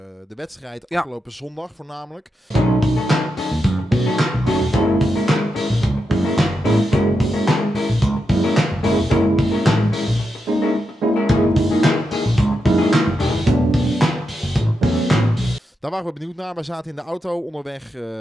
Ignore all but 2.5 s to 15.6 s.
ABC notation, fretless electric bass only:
X:1
M:4/4
L:1/16
Q:1/4=110
K:F#mix
V:1 name="Fretless electric bass" clef=bass
B,,,2 B,,, z4 D,, F,, z B,, z2 B,,, F,,, E,,, | F,,,2 F,,, z4 A,,, C,, z F,, z F,,,2 =A,,, z | F,,,2 F,,, z4 A,,, C,, z F,, z2 F,,, F,,, E,,, | F,,,2 F,,, z =A,,,2 z ^A,,, z8 |
F,,,2 F,,, z4 A,,, C,, z F,, z2 F,,, E,,, F,,, | E,,,2 E,,, z4 F,,, =A,,, z E,, z A,,,2 B,,, z |]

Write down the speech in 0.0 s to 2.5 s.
de wedstrijd Ja. afgelopen zondag voornamelijk.